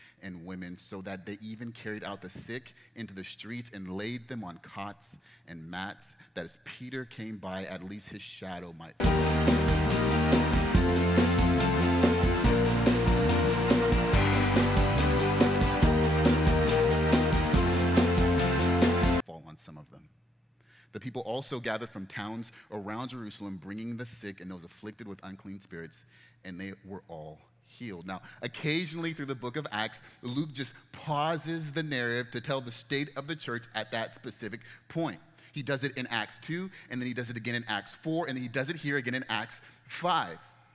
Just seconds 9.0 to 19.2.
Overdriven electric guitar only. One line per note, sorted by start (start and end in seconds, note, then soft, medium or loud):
9.03 9.45 D#3 medium
9.03 9.46 G3 medium
9.03 9.26 A#3 medium
9.03 9.25 D#4 medium
9.03 9.23 G4 loud
9.24 9.46 A#3 medium
9.24 9.47 D#4 medium
9.24 9.48 G4 medium
9.46 9.89 D#3 medium
9.46 9.87 G3 loud
9.46 9.71 A#3 medium
9.46 9.68 D#4 loud
9.46 9.67 G4 loud
9.68 9.88 A#3 medium
9.68 9.90 D#4 medium
9.68 9.91 G4 medium
9.88 10.12 G3 medium
9.88 10.11 A#3 medium
9.88 10.10 D#4 medium
9.92 10.09 G4 medium
10.10 10.55 D#3 medium
10.10 10.30 G3 medium
10.10 10.31 A#3 medium
10.10 10.33 D#4 medium
10.10 10.34 G4 medium
10.31 10.73 G3 medium
10.31 10.56 A#3 medium
10.31 10.54 D#4 medium
10.31 10.52 G4 medium
10.53 10.75 A#3 medium
10.53 10.74 D#4 medium
10.53 10.73 G4 medium
10.74 11.16 F3 medium
10.74 10.97 C4 loud
10.74 10.97 F4 loud
10.74 10.94 A4 loud
10.96 11.17 C4 medium
10.96 11.19 F4 medium
10.96 11.19 A4 medium
11.17 11.58 F3 loud
11.17 11.41 C4 loud
11.17 11.40 F4 loud
11.17 11.37 A4 loud
11.38 11.58 C4 medium
11.38 11.60 F4 medium
11.38 11.61 A4 medium
11.58 11.82 F3 medium
11.58 11.81 C4 medium
11.58 11.80 F4 medium
11.58 11.79 A4 loud
11.80 12.00 F3 medium
11.80 12.02 C4 medium
11.80 12.03 F4 medium
11.80 12.04 A4 medium
12.02 12.43 F3 medium
12.02 12.25 C4 medium
12.02 12.23 F4 medium
12.02 12.21 A4 medium
12.22 12.45 C4 medium
12.22 12.44 F4 medium
12.22 12.43 A4 medium
12.43 12.84 A#2 medium
12.43 12.86 D3 medium
12.43 12.67 F3 loud
12.43 12.66 A#3 loud
12.43 12.66 D4 medium
12.43 12.64 A#4 medium
12.65 12.86 F3 medium
12.65 12.87 A#3 medium
12.65 12.89 D4 medium
12.65 12.88 A#4 medium
12.86 13.29 A#2 medium
12.86 13.29 D3 medium
12.86 13.09 F3 loud
12.86 13.08 A#3 loud
12.86 13.08 D4 loud
12.86 13.05 A#4 loud
13.07 13.27 F3 medium
13.07 13.29 A#3 medium
13.07 13.29 D4 medium
13.07 13.31 A#4 medium
13.29 13.50 F3 medium
13.29 13.49 A#3 medium
13.29 13.49 D4 medium
13.29 13.48 A#4 medium
13.49 13.94 A#2 medium
13.49 13.94 D3 medium
13.49 13.68 F3 medium
13.49 13.69 A#3 medium
13.49 13.71 D4 medium
13.49 13.72 A#4 medium
13.69 13.94 F3 medium
13.69 13.92 A#3 medium
13.69 13.91 D4 medium
13.69 13.90 A#4 medium
13.92 14.14 F3 medium
13.92 14.13 A#3 medium
13.92 14.13 D4 medium
13.92 14.12 A#4 medium
14.13 14.52 G2 medium
14.13 14.52 D3 medium
14.13 14.36 G3 medium
14.13 14.34 B3 medium
14.13 14.33 D4 medium
14.13 14.33 G4 medium
14.33 14.54 G3 medium
14.33 14.53 B3 medium
14.33 14.55 D4 medium
14.33 14.56 G4 medium
14.53 14.97 G2 medium
14.53 14.98 D3 loud
14.53 14.78 G3 loud
14.53 14.77 B3 loud
14.53 14.75 D4 loud
14.53 14.74 G4 loud
14.75 14.95 G3 medium
14.75 14.96 B3 medium
14.75 14.97 D4 medium
14.75 14.98 G4 medium
14.96 15.18 G3 medium
14.96 15.18 B3 medium
14.96 15.17 D4 medium
14.96 15.16 G4 medium
15.17 15.63 D3 medium
15.17 15.38 G3 medium
15.17 15.39 B3 medium
15.17 15.40 D4 medium
15.17 15.42 G4 medium
15.21 15.64 G2 medium
15.39 15.63 G3 medium
15.39 15.62 B3 medium
15.39 15.61 D4 medium
15.39 15.59 G4 medium
15.61 15.82 G3 medium
15.61 15.83 B3 medium
15.61 15.83 D4 medium
15.61 15.82 G4 medium
15.83 16.24 D#3 medium
15.83 16.07 A#3 medium
15.83 16.05 D#4 medium
15.83 16.03 G4 loud
16.04 16.25 A#3 medium
16.04 16.27 D#4 medium
16.04 16.28 G4 medium
16.25 16.67 D#3 loud
16.25 16.48 A#3 loud
16.25 16.47 D#4 medium
16.25 16.44 G4 loud
16.45 16.69 D#4 medium
16.45 16.70 G4 medium
16.49 16.68 A#3 medium
16.68 16.92 D#3 medium
16.68 16.91 A#3 medium
16.68 16.90 D#4 medium
16.68 16.89 G4 medium
16.90 17.09 D#3 medium
16.90 17.10 A#3 medium
16.90 17.11 D#4 medium
16.90 17.13 G4 medium
17.10 17.53 D#3 medium
17.10 17.35 A#3 medium
17.10 17.33 D#4 medium
17.10 17.31 G4 medium
17.32 17.55 A#3 medium
17.32 17.54 D#4 medium
17.32 17.53 G4 medium
17.54 17.94 F2 medium
17.54 17.95 C3 loud
17.54 17.78 F3 medium
17.54 17.76 A3 loud
17.54 17.75 C4 loud
17.54 17.74 F4 loud
17.74 17.96 A3 medium
17.74 17.97 C4 medium
17.74 17.98 F4 medium
17.79 17.96 F3 medium
17.95 18.39 F2 medium
17.95 18.40 C3 loud
17.95 18.20 F3 loud
17.95 18.18 A3 loud
17.95 18.17 C4 loud
17.95 18.16 F4 loud
18.17 18.36 F3 medium
18.17 18.37 A3 medium
18.17 18.39 C4 medium
18.17 18.40 F4 medium
18.37 18.60 F3 medium
18.37 18.59 A3 medium
18.37 18.58 C4 medium
18.41 18.58 F4 medium
18.59 19.04 C3 medium
18.59 18.80 F3 medium
18.59 18.80 A3 medium
18.59 18.82 C4 medium
18.59 18.83 F4 medium
18.63 19.05 F2 medium
18.81 19.04 F3 medium
18.81 19.03 A3 medium
18.81 19.02 C4 medium
18.81 19.01 F4 medium
19.02 19.20 F3 medium
19.02 19.20 A3 medium
19.02 19.20 C4 medium
19.02 19.20 F4 medium